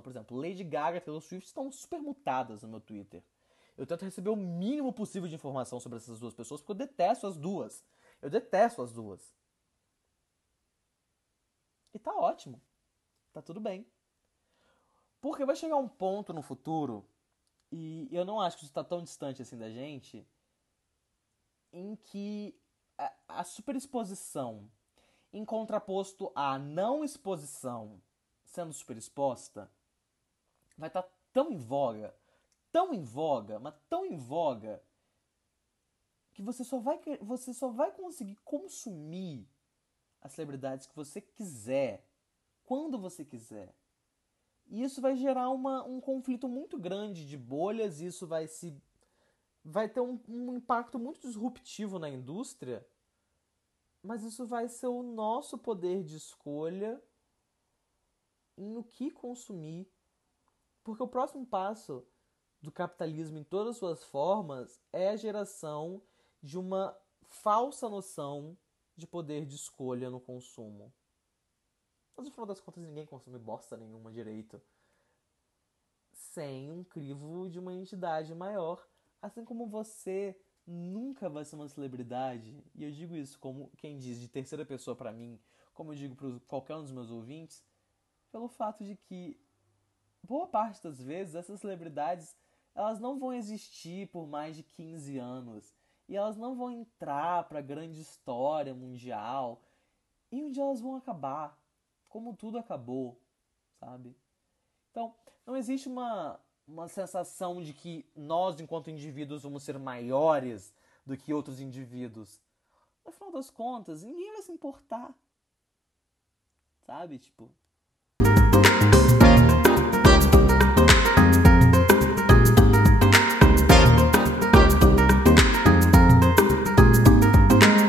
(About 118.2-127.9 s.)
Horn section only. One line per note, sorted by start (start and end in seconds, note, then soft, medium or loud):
119.21 119.34 F3 loud
119.21 119.34 C#4 loud
119.21 119.34 F4 loud
119.65 119.74 A#2 medium
119.65 119.74 G3 medium
119.65 119.74 D#4 medium
120.05 120.15 D#3 medium
120.05 120.15 C#4 medium
120.05 120.15 G4 medium
123.69 123.82 F3 loud
123.69 123.82 C#4 loud
123.69 123.82 F4 loud
124.14 124.23 A#2 medium
124.14 124.23 G3 medium
124.14 124.23 D#4 medium
124.54 124.64 D#3 medium
124.54 124.63 C#4 medium
124.54 124.64 G4 medium